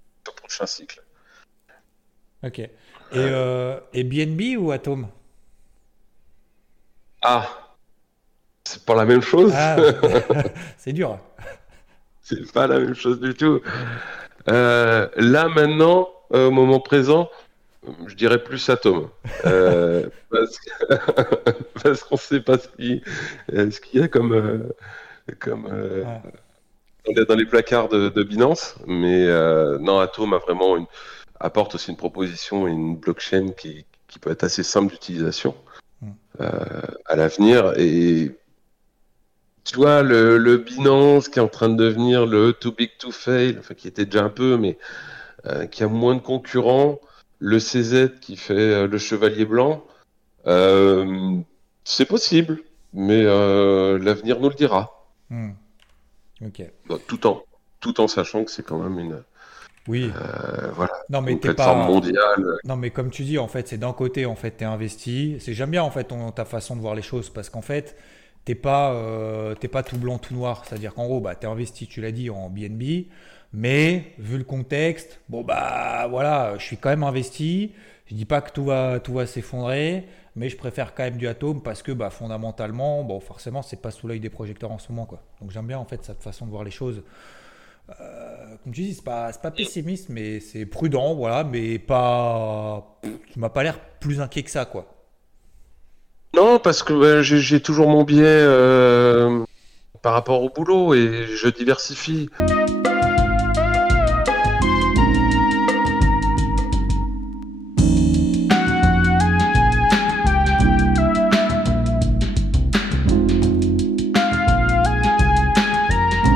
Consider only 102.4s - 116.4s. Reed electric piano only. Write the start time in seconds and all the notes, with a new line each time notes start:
Already playing: G#3 C4 D#4 F4
104.60 G#3 C4 D#4 F4
104.94 G#3 C4 C#4
105.01 D4
105.07 D#4
107.77 F3 A#3 C#4
107.82 D#4
110.59 G3 A#3 D4
110.65 E4
113.05 G3 C4
113.10 G#3 D#4 F4
116.23 G#3 C4 C#4
116.29 D4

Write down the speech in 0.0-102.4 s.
le prochain cycle. Ok. Et, euh, et BNB ou Atom? Ah C'est pas la même chose ah, C'est dur. C'est pas la même chose du tout. là maintenant, au moment présent, je dirais plus Atom. Euh, parce qu'on ne sait pas ce qu'il y a comme, euh, comme euh, dans les placards de, Binance. Mais non, Atom a vraiment une, apporte aussi une proposition et une blockchain qui, qui peut être assez simple d'utilisation mm. à l'avenir. Et tu vois, le, le, Binance qui est en train de devenir le too big to fail, enfin qui était déjà un peu, mais qui a moins de concurrents le CZ qui fait euh, le chevalier blanc, euh, c'est possible, mais euh, l'avenir nous le dira. Hmm. Ok. tout en tout en sachant que c'est quand même une oui. voilà. Non mais t'es pas mondiale. Non mais comme tu dis en fait c'est d'un côté en fait t'es investi. C'est j'aime bien en fait ta façon de voir les choses parce qu'en fait t'es pas t'es pas tout blanc tout noir. C'est-à-dire qu'en gros bah t'es investi tu l'as dit en BNB. Mais vu le contexte, bon bah voilà, je suis quand même investi. Je dis pas que tout va, tout va s'effondrer, mais je préfère quand même du atome parce que bah, fondamentalement, bon forcément c'est pas sous l'œil des projecteurs en ce moment quoi. Donc j'aime bien en fait cette façon de voir les choses. comme tu dis, c'est pas, pas pessimiste, mais c'est prudent, voilà, mais pas. Tu m'as pas l'air plus inquiet que ça, quoi. Non, parce que j'ai toujours mon biais par rapport au boulot et je diversifie.